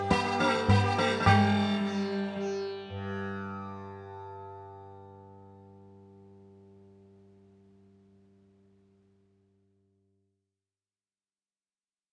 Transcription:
Already playing: G2 D3 G3 G4
0.10 A#3, tabla ke
0.26 G4
0.39 A3, tabla te
0.55 D3
0.69 A#3, tabla tin, tabla ge
0.84 G4
0.97 A3, tabla te
1.08 G3
1.20 A3
1.26 D3 G3, tabla na, tabla ge
1.80 G3
2.36 G3
2.89 G2

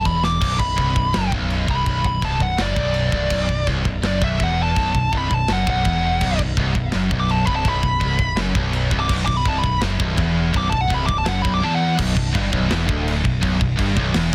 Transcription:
0.05 E1 E2 B5, kick, china
0.23 D6, snare
0.41 B0 B1, kick, crash, china
0.60 B0 B1 B5, kick
0.78 C1 C2, kick, china
0.96 B0 B1, kick
1.13 F#1 F#2, snare, china
1.30 B0 B1, kick
1.50 china
1.67 C1 C2, kick
1.71 B5
1.85 B0 B1, kick, china
2.02 B0 B1 B5, kick
2.22 C1 C2 A5, kick, china
2.40 B0 B1 F#5, kick
2.58 F#1 F#2 D5, snare, china
2.76 B0 B1, kick
2.94 china
3.12 C1 C2, kick
3.30 B0 B1, kick, crash, china
3.49 B0 B1, kick
3.67 C1 C2, kick, china
3.84 B0 B1, kick
4.02 F#1 F#2 D5, snare, china
4.22 B0 B1 E5, kick
4.39 E1 E2, kick, china
4.44 F#5
4.63 A5
4.75 B0 B1, kick, china
4.94 B0 B1, kick
5.12 C1 C2, kick, china
5.18 B5
5.30 B0 B1 A5, kick
5.48 F#1 F#2, snare, china
5.53 F#5
5.67 B0 B1 F#5, kick
5.85 E1 E2, kick, china
6.21 B0 B1, kick, crash, china
6.39 B0 B1, kick
6.57 C1 C2, kick, china
6.75 B0 B1, kick
6.92 F#1 F#2, snare, china
7.11 B0 B1, kick
7.20 D6
7.29 A5, china
7.45 C1 C2 B5, kick
7.56 A5
7.65 B0 B1 B5, kick, china
7.83 B0 B1, kick
8.01 C1 C2, kick, china
8.19 B0 B1, kick
8.37 F#1 F#2, snare, china
8.55 B0 B1, kick
8.73 china
8.91 C1 C2, kick
9.00 D6
9.09 B0 B1, kick, china, crash
9.26 B0 B1 D6, kick
9.37 B5
9.45 C1 C2 A5, kick, china
9.58 B5
9.63 B0 B1, kick
9.82 F#1 F#2, snare, china
9.99 B0 B1, kick
10.16 E1 E2, kick, china
10.52 B0 B1, kick, china
10.57 D6
10.70 B0 B1 A5, kick
10.81 F#5
10.88 C1 C2, kick, china
10.94 B5
11.06 B0 B1 D6, kick
11.18 A5
11.26 F#1 F#2 F#5, snare, china
11.42 B0 B1 B5, kick
11.54 D6
11.63 E2 A5
11.75 F#5
11.99 B0 B1, kick, crash
12.16 B0 B1, kick
12.34 G1 G2, kick, crash
12.53 B0 B1, kick
12.70 E1 E2, snare, crash
12.87 D1 D2, kick
13.08 crash
13.23 B0 B1, kick
13.40 B0 B1, kick, crash
13.59 B0 B1, kick
13.77 G1 G2, kick, crash
13.94 B0 B1, kick
14.13 E1 E2, snare, crash

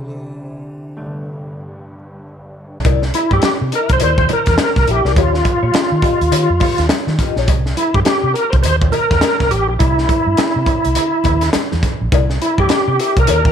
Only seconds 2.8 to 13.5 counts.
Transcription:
2.85 C2 E4 A#4 D5, kick, closed hi-hat, cowbell, muted conga
3.02 muted clean electric guitar stroke, snare
3.14 E4, muted clean electric guitar stroke, closed hi-hat, muted conga
3.31 G2 E4 G4 A#4 D5, kick
3.42 G4, muted fingered electric bass stroke, snare, closed hi-hat, cowbell, high conga
3.61 C3, muted clean electric guitar stroke
3.72 E4 A#4 E5, closed hi-hat
3.89 C2 C5, muted clean electric guitar stroke, kick, closed hi-hat
4.00 D#2 E4 A#4 C5 D5, closed hi-hat, cowbell, low conga
4.18 kick
4.29 E4 A#4 D5, closed hi-hat, cowbell, muted conga, low conga
4.33 A#4
4.46 E2, muted clean electric guitar stroke, kick, snare, closed hi-hat
4.58 muted clean electric guitar stroke, snare, closed hi-hat, cowbell, high conga
4.76 C2, muted clean electric guitar stroke, kick, snare, high conga
4.88 A#1 E4 G4 A#4 E5, closed hi-hat
5.05 C2 E4 G4 A#4 D5, snare
5.16 D#2 F4 G4 C#5, kick, closed hi-hat, cowbell, muted conga
5.34 muted clean electric guitar stroke, snare
5.45 muted clean electric guitar stroke, kick, closed hi-hat, cowbell, muted conga
5.63 A#2 F4 G4 C#5
5.74 muted fingered electric bass stroke, snare, closed hi-hat, cowbell, high conga
5.91 D#3, muted clean electric guitar stroke
6.02 F4 G4 D#5, kick, closed hi-hat
6.21 D#2, closed hi-hat
6.32 D#3 F4 G4 C#5, closed hi-hat, cowbell, low conga
6.49 F2, muted clean electric guitar stroke
6.60 F4 G4 C#5, kick, open hi-hat, cowbell, muted conga, low conga
6.78 D#2, snare, closed hi-hat
6.89 muted clean electric guitar stroke, snare, closed hi-hat, cowbell, high conga
7.07 D#3, muted clean electric guitar stroke, snare, high conga
7.19 F4 G4 D#5, kick, snare, closed hi-hat
7.36 A#1 F4 G4 C#5, snare
7.48 C2, kick, closed hi-hat, cowbell, muted conga
7.66 snare
7.77 E4, closed hi-hat, muted conga
7.94 G2 G4, kick
8.05 G4, muted fingered electric bass stroke, snare, closed hi-hat, cowbell, high conga
8.23 C3
8.34 A#4, closed hi-hat
8.50 C2 C5, kick, closed hi-hat
8.63 D#2 C5, closed hi-hat, cowbell, low conga
8.82 kick
8.92 A#4, closed hi-hat, cowbell, muted conga, low conga
9.11 E2, kick, snare
9.21 snare, closed hi-hat, cowbell, high conga
9.40 C2, kick, snare, high conga
9.51 A1 G4, closed hi-hat
9.69 A#1 G4
9.79 C2 E4, kick, closed hi-hat, cowbell, muted conga
9.98 snare
10.09 kick, closed hi-hat, muted conga
10.26 G2
10.37 muted fingered electric bass stroke, snare, closed hi-hat, cowbell, high conga
10.56 C3
10.66 kick, closed hi-hat
10.85 C2, closed hi-hat
10.95 closed hi-hat, cowbell, low conga
11.24 D#2, kick, closed hi-hat, cowbell, muted conga, low conga
11.41 snare, closed hi-hat
11.53 muted fingered electric bass stroke, snare, closed hi-hat, cowbell, high conga
11.72 E2, snare, high conga
11.83 kick, snare, closed hi-hat
12.01 A#1
12.12 C2 E4 A#4 D5, kick, closed hi-hat, cowbell, muted conga
12.30 muted clean electric guitar stroke, snare
12.40 E4, muted clean electric guitar stroke, closed hi-hat, muted conga
12.58 G2 E4 G4 A#4 D5, kick
12.69 muted fingered electric bass stroke, snare, closed hi-hat, cowbell, high conga
12.88 C3, muted clean electric guitar stroke
12.99 E4 G4 A#4 E5, closed hi-hat
13.16 C2 A#4, muted clean electric guitar stroke, kick, closed hi-hat
13.27 D#2 E4 A#4 D5, closed hi-hat, cowbell, low conga
13.45 muted clean electric guitar stroke, kick

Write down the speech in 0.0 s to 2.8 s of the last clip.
bloom.